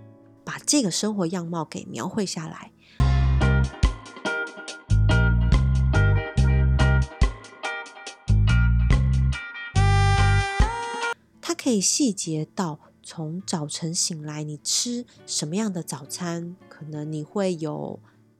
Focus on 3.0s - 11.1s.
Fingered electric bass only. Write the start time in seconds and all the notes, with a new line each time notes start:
3.00 C2
3.42 C2
4.91 G#1
5.11 A#1
5.52 C2
5.95 G1
6.38 C2
6.80 C2
8.29 G#1
8.49 A#1
8.91 C2
9.76 G1
10.18 G1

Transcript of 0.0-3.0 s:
把这个生活样貌给描绘下来，